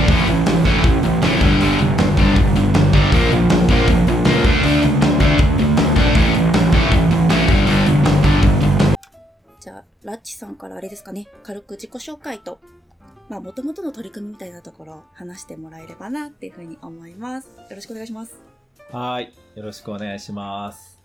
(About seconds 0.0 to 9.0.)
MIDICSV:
0, 0, Header, 1, 4, 480
1, 0, Start_track
1, 0, Tempo, 378788
1, 114, Time_signature, 4, 2, 24, 8
1, 11343, End_track
2, 0, Start_track
2, 0, Title_t, "Overdriven electric guitar"
2, 0, Program_c, 0, 29
2, 123, Note_on_c, 0, 45, 105
2, 136, Note_on_c, 0, 52, 107
2, 137, Note_on_c, 0, 57, 103
2, 344, Note_off_c, 0, 45, 0
2, 351, Note_off_c, 0, 52, 0
2, 351, Note_off_c, 0, 57, 0
2, 366, Note_on_c, 0, 45, 68
2, 372, Note_on_c, 0, 52, 74
2, 576, Note_off_c, 0, 45, 0
2, 579, Note_off_c, 0, 52, 0
2, 611, Note_on_c, 0, 45, 73
2, 624, Note_on_c, 0, 52, 70
2, 819, Note_off_c, 0, 45, 0
2, 825, Note_off_c, 0, 52, 0
2, 844, Note_on_c, 0, 45, 86
2, 846, Note_on_c, 0, 52, 92
2, 856, Note_on_c, 0, 57, 92
2, 1065, Note_off_c, 0, 45, 0
2, 1066, Note_off_c, 0, 52, 0
2, 1071, Note_off_c, 0, 57, 0
2, 1096, Note_on_c, 0, 45, 82
2, 1100, Note_on_c, 0, 52, 92
2, 1302, Note_off_c, 0, 45, 0
2, 1303, Note_off_c, 0, 52, 0
2, 1332, Note_on_c, 0, 52, 84
2, 1333, Note_on_c, 0, 45, 68
2, 1540, Note_off_c, 0, 45, 0
2, 1540, Note_off_c, 0, 52, 0
2, 1580, Note_on_c, 0, 45, 87
2, 1580, Note_on_c, 0, 52, 86
2, 1580, Note_on_c, 0, 57, 96
2, 1793, Note_off_c, 0, 45, 0
2, 1793, Note_off_c, 0, 52, 0
2, 1793, Note_off_c, 0, 57, 0
2, 1809, Note_on_c, 0, 43, 84
2, 1820, Note_on_c, 0, 50, 88
2, 1829, Note_on_c, 0, 55, 106
2, 2028, Note_off_c, 0, 43, 0
2, 2033, Note_off_c, 0, 50, 0
2, 2038, Note_off_c, 0, 55, 0
2, 2054, Note_on_c, 0, 43, 92
2, 2062, Note_on_c, 0, 50, 106
2, 2071, Note_on_c, 0, 55, 102
2, 2270, Note_off_c, 0, 43, 0
2, 2275, Note_off_c, 0, 50, 0
2, 2279, Note_off_c, 0, 55, 0
2, 2288, Note_on_c, 0, 43, 66
2, 2302, Note_on_c, 0, 50, 77
2, 2498, Note_off_c, 0, 43, 0
2, 2505, Note_off_c, 0, 50, 0
2, 2530, Note_on_c, 0, 43, 72
2, 2540, Note_on_c, 0, 50, 78
2, 2739, Note_off_c, 0, 43, 0
2, 2744, Note_off_c, 0, 50, 0
2, 2767, Note_on_c, 0, 43, 76
2, 2773, Note_on_c, 0, 50, 84
2, 2783, Note_on_c, 0, 55, 86
2, 2987, Note_off_c, 0, 43, 0
2, 2990, Note_off_c, 0, 50, 0
2, 2996, Note_off_c, 0, 55, 0
2, 3011, Note_on_c, 0, 43, 78
2, 3022, Note_on_c, 0, 50, 90
2, 3220, Note_off_c, 0, 43, 0
2, 3225, Note_off_c, 0, 50, 0
2, 3247, Note_on_c, 0, 43, 81
2, 3251, Note_on_c, 0, 50, 84
2, 3458, Note_off_c, 0, 43, 0
2, 3460, Note_off_c, 0, 50, 0
2, 3485, Note_on_c, 0, 43, 69
2, 3485, Note_on_c, 0, 50, 67
2, 3697, Note_off_c, 0, 43, 0
2, 3697, Note_off_c, 0, 50, 0
2, 3721, Note_on_c, 0, 50, 93
2, 3722, Note_on_c, 0, 43, 89
2, 3731, Note_on_c, 0, 55, 90
2, 3945, Note_off_c, 0, 43, 0
2, 3945, Note_off_c, 0, 50, 0
2, 3950, Note_off_c, 0, 55, 0
2, 3952, Note_on_c, 0, 46, 100
2, 3965, Note_on_c, 0, 53, 95
2, 3969, Note_on_c, 0, 58, 112
2, 4180, Note_off_c, 0, 46, 0
2, 4187, Note_off_c, 0, 53, 0
2, 4189, Note_off_c, 0, 58, 0
2, 4212, Note_on_c, 0, 46, 70
2, 4216, Note_on_c, 0, 53, 72
2, 4421, Note_off_c, 0, 46, 0
2, 4423, Note_off_c, 0, 53, 0
2, 4459, Note_on_c, 0, 46, 73
2, 4465, Note_on_c, 0, 53, 77
2, 4665, Note_off_c, 0, 46, 0
2, 4668, Note_off_c, 0, 53, 0
2, 4684, Note_on_c, 0, 46, 88
2, 4699, Note_on_c, 0, 53, 88
2, 4700, Note_on_c, 0, 58, 101
2, 4907, Note_off_c, 0, 46, 0
2, 4914, Note_off_c, 0, 53, 0
2, 4915, Note_off_c, 0, 58, 0
2, 4945, Note_on_c, 0, 46, 78
2, 4949, Note_on_c, 0, 53, 88
2, 5148, Note_off_c, 0, 46, 0
2, 5150, Note_off_c, 0, 53, 0
2, 5173, Note_on_c, 0, 46, 73
2, 5177, Note_on_c, 0, 53, 83
2, 5382, Note_off_c, 0, 46, 0
2, 5384, Note_off_c, 0, 53, 0
2, 5396, Note_on_c, 0, 46, 78
2, 5400, Note_on_c, 0, 53, 89
2, 5405, Note_on_c, 0, 58, 98
2, 5623, Note_off_c, 0, 46, 0
2, 5625, Note_off_c, 0, 53, 0
2, 5628, Note_off_c, 0, 58, 0
2, 5641, Note_on_c, 0, 50, 91
2, 5647, Note_on_c, 0, 57, 96
2, 5660, Note_on_c, 0, 62, 97
2, 5843, Note_off_c, 0, 50, 0
2, 5854, Note_off_c, 0, 57, 0
2, 5858, Note_on_c, 0, 50, 98
2, 5859, Note_off_c, 0, 62, 0
2, 5869, Note_on_c, 0, 57, 94
2, 5874, Note_on_c, 0, 62, 106
2, 6095, Note_off_c, 0, 50, 0
2, 6100, Note_off_c, 0, 57, 0
2, 6103, Note_off_c, 0, 62, 0
2, 6121, Note_on_c, 0, 50, 73
2, 6126, Note_on_c, 0, 57, 69
2, 6337, Note_off_c, 0, 50, 0
2, 6339, Note_off_c, 0, 57, 0
2, 6352, Note_on_c, 0, 50, 68
2, 6358, Note_on_c, 0, 57, 75
2, 6572, Note_off_c, 0, 50, 0
2, 6575, Note_off_c, 0, 57, 0
2, 6591, Note_on_c, 0, 50, 92
2, 6600, Note_on_c, 0, 57, 90
2, 6605, Note_on_c, 0, 62, 86
2, 6818, Note_off_c, 0, 57, 0
2, 6821, Note_off_c, 0, 50, 0
2, 6828, Note_off_c, 0, 62, 0
2, 6833, Note_on_c, 0, 57, 90
2, 6836, Note_on_c, 0, 50, 75
2, 7053, Note_off_c, 0, 57, 0
2, 7055, Note_off_c, 0, 50, 0
2, 7087, Note_on_c, 0, 50, 77
2, 7090, Note_on_c, 0, 57, 70
2, 7300, Note_off_c, 0, 50, 0
2, 7301, Note_off_c, 0, 57, 0
2, 7321, Note_on_c, 0, 50, 65
2, 7321, Note_on_c, 0, 57, 81
2, 7534, Note_off_c, 0, 57, 0
2, 7537, Note_off_c, 0, 50, 0
2, 7549, Note_on_c, 0, 57, 99
2, 7553, Note_on_c, 0, 50, 84
2, 7568, Note_on_c, 0, 62, 100
2, 7781, Note_off_c, 0, 57, 0
2, 7783, Note_off_c, 0, 50, 0
2, 7790, Note_off_c, 0, 62, 0
2, 7790, Note_on_c, 0, 45, 89
2, 7802, Note_on_c, 0, 57, 98
2, 7805, Note_on_c, 0, 52, 96
2, 8021, Note_off_c, 0, 45, 0
2, 8027, Note_off_c, 0, 57, 0
2, 8029, Note_off_c, 0, 52, 0
2, 8040, Note_on_c, 0, 45, 66
2, 8045, Note_on_c, 0, 52, 85
2, 8257, Note_off_c, 0, 45, 0
2, 8259, Note_off_c, 0, 52, 0
2, 8301, Note_on_c, 0, 45, 69
2, 8306, Note_on_c, 0, 52, 74
2, 8507, Note_off_c, 0, 45, 0
2, 8510, Note_off_c, 0, 52, 0
2, 8535, Note_on_c, 0, 45, 84
2, 8549, Note_on_c, 0, 52, 86
2, 8550, Note_on_c, 0, 57, 99
2, 8754, Note_off_c, 0, 45, 0
2, 8760, Note_off_c, 0, 52, 0
2, 8761, Note_off_c, 0, 57, 0
2, 8786, Note_on_c, 0, 45, 86
2, 8792, Note_on_c, 0, 52, 92
2, 8990, Note_off_c, 0, 45, 0
2, 8993, Note_off_c, 0, 52, 0
2, 9029, Note_on_c, 0, 45, 67
2, 9030, Note_on_c, 0, 52, 70
2, 9231, Note_off_c, 0, 45, 0
2, 9232, Note_off_c, 0, 52, 0
2, 9257, Note_on_c, 0, 45, 82
2, 9259, Note_on_c, 0, 52, 97
2, 9268, Note_on_c, 0, 57, 93
2, 9474, Note_off_c, 0, 45, 0
2, 9475, Note_off_c, 0, 52, 0
2, 9480, Note_off_c, 0, 57, 0
2, 9510, Note_on_c, 0, 43, 91
2, 9515, Note_on_c, 0, 50, 93
2, 9517, Note_on_c, 0, 55, 103
2, 9717, Note_off_c, 0, 43, 0
2, 9723, Note_off_c, 0, 50, 0
2, 9724, Note_off_c, 0, 55, 0
2, 9732, Note_on_c, 0, 43, 106
2, 9738, Note_on_c, 0, 50, 99
2, 9742, Note_on_c, 0, 55, 102
2, 9951, Note_off_c, 0, 43, 0
2, 9954, Note_off_c, 0, 50, 0
2, 9956, Note_off_c, 0, 55, 0
2, 9984, Note_on_c, 0, 43, 65
2, 9990, Note_on_c, 0, 50, 77
2, 10187, Note_off_c, 0, 43, 0
2, 10191, Note_off_c, 0, 50, 0
2, 10207, Note_on_c, 0, 43, 67
2, 10214, Note_on_c, 0, 50, 75
2, 10419, Note_off_c, 0, 43, 0
2, 10422, Note_off_c, 0, 50, 0
2, 10445, Note_on_c, 0, 43, 77
2, 10453, Note_on_c, 0, 50, 79
2, 10460, Note_on_c, 0, 55, 95
2, 10667, Note_off_c, 0, 43, 0
2, 10671, Note_off_c, 0, 50, 0
2, 10674, Note_off_c, 0, 55, 0
2, 10700, Note_on_c, 0, 43, 71
2, 10704, Note_on_c, 0, 50, 86
2, 10904, Note_off_c, 0, 43, 0
2, 10906, Note_off_c, 0, 50, 0
2, 10936, Note_on_c, 0, 43, 72
2, 10942, Note_on_c, 0, 50, 78
2, 11141, Note_off_c, 0, 43, 0
2, 11144, Note_off_c, 0, 50, 0
2, 11165, Note_on_c, 0, 43, 60
2, 11171, Note_on_c, 0, 50, 81
2, 11343, Note_off_c, 0, 43, 0
2, 11343, Note_off_c, 0, 50, 0
2, 11343, End_track
3, 0, Start_track
3, 0, Title_t, "Picked electric bass"
3, 0, Program_c, 1, 34
3, 105, Note_on_c, 1, 33, 83
3, 266, Note_off_c, 1, 33, 0
3, 355, Note_on_c, 1, 33, 90
3, 513, Note_off_c, 1, 33, 0
3, 597, Note_on_c, 1, 33, 90
3, 754, Note_off_c, 1, 33, 0
3, 826, Note_on_c, 1, 33, 90
3, 987, Note_off_c, 1, 33, 0
3, 1069, Note_on_c, 1, 33, 93
3, 1229, Note_off_c, 1, 33, 0
3, 1329, Note_on_c, 1, 33, 92
3, 1483, Note_off_c, 1, 33, 0
3, 1551, Note_on_c, 1, 29, 80
3, 1710, Note_off_c, 1, 29, 0
3, 1785, Note_on_c, 1, 31, 92
3, 1947, Note_off_c, 1, 31, 0
3, 2051, Note_on_c, 1, 31, 90
3, 2204, Note_off_c, 1, 31, 0
3, 2287, Note_on_c, 1, 29, 92
3, 2441, Note_off_c, 1, 29, 0
3, 2527, Note_on_c, 1, 31, 93
3, 2682, Note_off_c, 1, 31, 0
3, 2756, Note_on_c, 1, 31, 83
3, 2914, Note_off_c, 1, 31, 0
3, 2995, Note_on_c, 1, 31, 92
3, 3154, Note_off_c, 1, 31, 0
3, 3246, Note_on_c, 1, 31, 99
3, 3401, Note_off_c, 1, 31, 0
3, 3480, Note_on_c, 1, 31, 84
3, 3637, Note_off_c, 1, 31, 0
3, 3726, Note_on_c, 1, 31, 84
3, 3881, Note_off_c, 1, 31, 0
3, 3957, Note_on_c, 1, 34, 92
3, 4115, Note_off_c, 1, 34, 0
3, 4217, Note_on_c, 1, 34, 90
3, 4369, Note_off_c, 1, 34, 0
3, 4450, Note_on_c, 1, 34, 82
3, 4604, Note_off_c, 1, 34, 0
3, 4675, Note_on_c, 1, 34, 84
3, 4834, Note_off_c, 1, 34, 0
3, 4918, Note_on_c, 1, 34, 89
3, 5076, Note_off_c, 1, 34, 0
3, 5164, Note_on_c, 1, 34, 86
3, 5321, Note_off_c, 1, 34, 0
3, 5397, Note_on_c, 1, 37, 88
3, 5556, Note_off_c, 1, 37, 0
3, 5627, Note_on_c, 1, 38, 85
3, 5789, Note_off_c, 1, 38, 0
3, 5889, Note_on_c, 1, 38, 91
3, 6044, Note_off_c, 1, 38, 0
3, 6145, Note_on_c, 1, 37, 82
3, 6295, Note_off_c, 1, 37, 0
3, 6381, Note_on_c, 1, 38, 87
3, 6532, Note_off_c, 1, 38, 0
3, 6591, Note_on_c, 1, 38, 89
3, 6752, Note_off_c, 1, 38, 0
3, 6831, Note_on_c, 1, 38, 89
3, 6992, Note_off_c, 1, 38, 0
3, 7113, Note_on_c, 1, 38, 98
3, 7261, Note_off_c, 1, 38, 0
3, 7348, Note_on_c, 1, 38, 89
3, 7497, Note_off_c, 1, 38, 0
3, 7560, Note_on_c, 1, 34, 94
3, 7718, Note_off_c, 1, 34, 0
3, 7802, Note_on_c, 1, 33, 94
3, 7960, Note_off_c, 1, 33, 0
3, 8054, Note_on_c, 1, 33, 88
3, 8208, Note_off_c, 1, 33, 0
3, 8286, Note_on_c, 1, 33, 94
3, 8443, Note_off_c, 1, 33, 0
3, 8530, Note_on_c, 1, 33, 85
3, 8685, Note_off_c, 1, 33, 0
3, 8765, Note_on_c, 1, 33, 92
3, 8922, Note_off_c, 1, 33, 0
3, 9025, Note_on_c, 1, 33, 97
3, 9175, Note_off_c, 1, 33, 0
3, 9276, Note_on_c, 1, 33, 88
3, 9422, Note_off_c, 1, 33, 0
3, 9484, Note_on_c, 1, 31, 88
3, 9641, Note_off_c, 1, 31, 0
3, 9739, Note_on_c, 1, 31, 91
3, 9891, Note_off_c, 1, 31, 0
3, 9981, Note_on_c, 1, 29, 82
3, 10132, Note_off_c, 1, 29, 0
3, 10229, Note_on_c, 1, 31, 93
3, 10377, Note_off_c, 1, 31, 0
3, 10444, Note_on_c, 1, 31, 89
3, 10600, Note_off_c, 1, 31, 0
3, 10688, Note_on_c, 1, 31, 82
3, 10842, Note_off_c, 1, 31, 0
3, 10949, Note_on_c, 1, 31, 90
3, 11096, Note_off_c, 1, 31, 0
3, 11186, Note_on_c, 1, 31, 81
3, 11334, Note_off_c, 1, 31, 0
3, 11343, End_track
4, 0, Start_track
4, 0, Title_t, "Drums"
4, 106, Note_on_c, 9, 36, 118
4, 106, Note_on_c, 9, 46, 79
4, 233, Note_off_c, 9, 36, 0
4, 233, Note_off_c, 9, 46, 0
4, 350, Note_on_c, 9, 46, 57
4, 476, Note_off_c, 9, 46, 0
4, 586, Note_on_c, 9, 46, 84
4, 592, Note_on_c, 9, 38, 116
4, 713, Note_off_c, 9, 46, 0
4, 719, Note_off_c, 9, 38, 0
4, 827, Note_on_c, 9, 36, 77
4, 832, Note_on_c, 9, 46, 59
4, 954, Note_off_c, 9, 36, 0
4, 959, Note_off_c, 9, 46, 0
4, 1061, Note_on_c, 9, 46, 76
4, 1066, Note_on_c, 9, 36, 112
4, 1187, Note_off_c, 9, 46, 0
4, 1192, Note_off_c, 9, 36, 0
4, 1305, Note_on_c, 9, 46, 59
4, 1432, Note_off_c, 9, 46, 0
4, 1550, Note_on_c, 9, 46, 81
4, 1556, Note_on_c, 9, 38, 98
4, 1676, Note_off_c, 9, 46, 0
4, 1683, Note_off_c, 9, 38, 0
4, 1788, Note_on_c, 9, 36, 102
4, 1791, Note_on_c, 9, 46, 58
4, 1914, Note_off_c, 9, 36, 0
4, 1918, Note_off_c, 9, 46, 0
4, 2036, Note_on_c, 9, 46, 78
4, 2163, Note_off_c, 9, 46, 0
4, 2267, Note_on_c, 9, 46, 54
4, 2394, Note_off_c, 9, 46, 0
4, 2511, Note_on_c, 9, 46, 77
4, 2518, Note_on_c, 9, 38, 117
4, 2638, Note_off_c, 9, 46, 0
4, 2645, Note_off_c, 9, 38, 0
4, 2754, Note_on_c, 9, 36, 86
4, 2760, Note_on_c, 9, 46, 51
4, 2880, Note_off_c, 9, 36, 0
4, 2887, Note_off_c, 9, 46, 0
4, 2996, Note_on_c, 9, 36, 98
4, 3003, Note_on_c, 9, 46, 71
4, 3122, Note_off_c, 9, 36, 0
4, 3130, Note_off_c, 9, 46, 0
4, 3241, Note_on_c, 9, 46, 59
4, 3368, Note_off_c, 9, 46, 0
4, 3478, Note_on_c, 9, 46, 75
4, 3484, Note_on_c, 9, 38, 114
4, 3604, Note_off_c, 9, 46, 0
4, 3611, Note_off_c, 9, 38, 0
4, 3718, Note_on_c, 9, 36, 95
4, 3721, Note_on_c, 9, 46, 56
4, 3845, Note_off_c, 9, 36, 0
4, 3848, Note_off_c, 9, 46, 0
4, 3958, Note_on_c, 9, 36, 115
4, 3961, Note_on_c, 9, 46, 84
4, 4085, Note_off_c, 9, 36, 0
4, 4087, Note_off_c, 9, 46, 0
4, 4205, Note_on_c, 9, 46, 58
4, 4332, Note_off_c, 9, 46, 0
4, 4433, Note_on_c, 9, 46, 79
4, 4439, Note_on_c, 9, 38, 117
4, 4559, Note_off_c, 9, 46, 0
4, 4566, Note_off_c, 9, 38, 0
4, 4672, Note_on_c, 9, 36, 87
4, 4673, Note_on_c, 9, 46, 65
4, 4799, Note_off_c, 9, 36, 0
4, 4800, Note_off_c, 9, 46, 0
4, 4914, Note_on_c, 9, 36, 107
4, 4918, Note_on_c, 9, 46, 85
4, 5041, Note_off_c, 9, 36, 0
4, 5044, Note_off_c, 9, 46, 0
4, 5157, Note_on_c, 9, 46, 62
4, 5284, Note_off_c, 9, 46, 0
4, 5384, Note_on_c, 9, 46, 76
4, 5391, Note_on_c, 9, 38, 104
4, 5511, Note_off_c, 9, 46, 0
4, 5517, Note_off_c, 9, 38, 0
4, 5632, Note_on_c, 9, 36, 103
4, 5633, Note_on_c, 9, 46, 58
4, 5759, Note_off_c, 9, 36, 0
4, 5760, Note_off_c, 9, 46, 0
4, 5874, Note_on_c, 9, 46, 80
4, 6001, Note_off_c, 9, 46, 0
4, 6117, Note_on_c, 9, 46, 59
4, 6244, Note_off_c, 9, 46, 0
4, 6360, Note_on_c, 9, 46, 70
4, 6366, Note_on_c, 9, 38, 114
4, 6487, Note_off_c, 9, 46, 0
4, 6493, Note_off_c, 9, 38, 0
4, 6589, Note_on_c, 9, 46, 56
4, 6595, Note_on_c, 9, 36, 83
4, 6716, Note_off_c, 9, 46, 0
4, 6722, Note_off_c, 9, 36, 0
4, 6821, Note_on_c, 9, 46, 64
4, 6833, Note_on_c, 9, 36, 110
4, 6948, Note_off_c, 9, 46, 0
4, 6960, Note_off_c, 9, 36, 0
4, 7073, Note_on_c, 9, 46, 55
4, 7200, Note_off_c, 9, 46, 0
4, 7312, Note_on_c, 9, 46, 78
4, 7318, Note_on_c, 9, 38, 108
4, 7439, Note_off_c, 9, 46, 0
4, 7445, Note_off_c, 9, 38, 0
4, 7555, Note_on_c, 9, 46, 58
4, 7557, Note_on_c, 9, 36, 91
4, 7681, Note_off_c, 9, 46, 0
4, 7684, Note_off_c, 9, 36, 0
4, 7791, Note_on_c, 9, 46, 79
4, 7797, Note_on_c, 9, 36, 121
4, 7918, Note_off_c, 9, 46, 0
4, 7924, Note_off_c, 9, 36, 0
4, 8040, Note_on_c, 9, 46, 61
4, 8167, Note_off_c, 9, 46, 0
4, 8283, Note_on_c, 9, 46, 83
4, 8290, Note_on_c, 9, 38, 123
4, 8410, Note_off_c, 9, 46, 0
4, 8416, Note_off_c, 9, 38, 0
4, 8517, Note_on_c, 9, 46, 58
4, 8523, Note_on_c, 9, 36, 92
4, 8644, Note_off_c, 9, 46, 0
4, 8650, Note_off_c, 9, 36, 0
4, 8766, Note_on_c, 9, 36, 107
4, 8767, Note_on_c, 9, 46, 78
4, 8893, Note_off_c, 9, 36, 0
4, 8894, Note_off_c, 9, 46, 0
4, 9010, Note_on_c, 9, 46, 58
4, 9137, Note_off_c, 9, 46, 0
4, 9250, Note_on_c, 9, 46, 80
4, 9256, Note_on_c, 9, 38, 101
4, 9376, Note_off_c, 9, 46, 0
4, 9383, Note_off_c, 9, 38, 0
4, 9483, Note_on_c, 9, 46, 67
4, 9485, Note_on_c, 9, 36, 103
4, 9610, Note_off_c, 9, 46, 0
4, 9611, Note_off_c, 9, 36, 0
4, 9720, Note_on_c, 9, 46, 83
4, 9847, Note_off_c, 9, 46, 0
4, 9964, Note_on_c, 9, 46, 58
4, 10091, Note_off_c, 9, 46, 0
4, 10207, Note_on_c, 9, 46, 72
4, 10213, Note_on_c, 9, 38, 109
4, 10333, Note_off_c, 9, 46, 0
4, 10340, Note_off_c, 9, 38, 0
4, 10443, Note_on_c, 9, 46, 54
4, 10444, Note_on_c, 9, 36, 80
4, 10570, Note_off_c, 9, 46, 0
4, 10571, Note_off_c, 9, 36, 0
4, 10677, Note_on_c, 9, 46, 69
4, 10681, Note_on_c, 9, 36, 106
4, 10804, Note_off_c, 9, 46, 0
4, 10807, Note_off_c, 9, 36, 0
4, 10918, Note_on_c, 9, 46, 53
4, 11044, Note_off_c, 9, 46, 0
4, 11146, Note_on_c, 9, 46, 73
4, 11152, Note_on_c, 9, 38, 108
4, 11273, Note_off_c, 9, 46, 0
4, 11279, Note_off_c, 9, 38, 0
4, 11343, End_track
0, 0, End_of_file